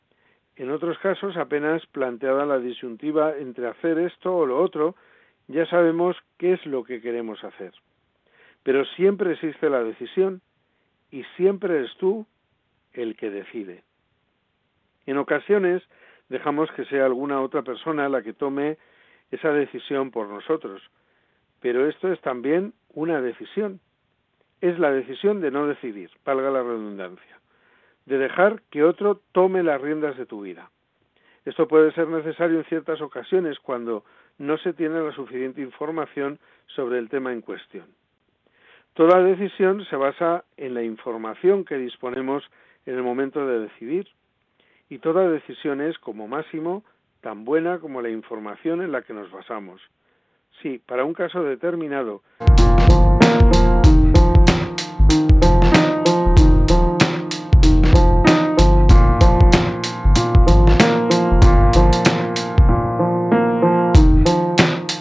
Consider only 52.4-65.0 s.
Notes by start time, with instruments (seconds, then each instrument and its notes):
Already playing: grand piano A#2 F3 A#3
52.47 sub bass F1, kick
52.58 grand piano A#2, closed hi-hat
52.78 snare
52.87 sub bass G1, grand piano F3, kick, closed hi-hat
53.20 grand piano A#3, snare, closed hi-hat
53.40 kick
53.51 sub bass E1, grand piano F3, closed hi-hat
53.84 sub bass F1, grand piano D#3, kick, closed hi-hat
54.14 grand piano F3, kick, closed hi-hat
54.35 kick
54.47 snare, closed hi-hat
54.78 closed hi-hat
54.99 sub bass G#1
55.09 grand piano D#3, closed hi-hat
55.29 kick
55.42 sub bass F1, grand piano F3, closed hi-hat
55.62 snare
55.72 grand piano D#4, snare, closed hi-hat
56.05 grand piano F3, closed hi-hat
56.25 sub bass D#1
56.37 sub bass F1, grand piano D#3, kick, closed hi-hat
56.68 sub bass D#1, grand piano F3, closed hi-hat
57.00 snare, closed hi-hat
57.31 closed hi-hat
57.53 sub bass F1, kick
57.63 grand piano D#3, closed hi-hat
57.83 snare
57.93 sub bass F1, grand piano F3, kick, closed hi-hat
58.24 grand piano D#4, snare, closed hi-hat
58.57 sub bass G1, grand piano F3, closed hi-hat
58.89 grand piano A#2, kick, closed hi-hat
59.21 grand piano F3, kick, closed hi-hat
59.41 kick
59.52 snare, closed hi-hat
59.84 closed hi-hat
60.04 sub bass G1
60.16 grand piano A#2, closed hi-hat
60.35 kick
60.47 sub bass G#1, grand piano F3, closed hi-hat
60.67 snare
60.80 grand piano A#3, snare, closed hi-hat
61.10 grand piano F3, closed hi-hat
61.31 sub bass F1
61.42 sub bass G1, grand piano A#2, kick, closed hi-hat
61.73 sub bass G1, grand piano F3, closed hi-hat
61.93 closed hi-hat
62.05 snare, closed hi-hat
62.36 closed hi-hat
62.58 sub bass F1, kick
62.69 grand piano A#2
62.99 grand piano F3
63.31 grand piano A#3
63.62 grand piano F3
63.95 sub bass F1, grand piano D#3, kick, closed hi-hat
64.25 grand piano F3, closed hi-hat
64.58 snare, closed hi-hat
64.89 closed hi-hat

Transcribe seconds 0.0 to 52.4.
En otros casos, apenas planteada la disyuntiva entre hacer esto o lo otro, ya sabemos qué es lo que queremos hacer. Pero siempre existe la decisión y siempre eres tú el que decide. En ocasiones dejamos que sea alguna otra persona la que tome esa decisión por nosotros, pero esto es también una decisión. es la decisión de no decidir, valga la redundancia, de dejar que otro tome las riendas de tu vida. Esto puede ser necesario en ciertas ocasiones cuando no se tiene la suficiente información sobre el tema en cuestión. Toda decisión se basa en la información que disponemos en el momento de decidir y toda decisión es, como máximo, tan buena como la información en la que nos basamos. Si, para un caso determinado,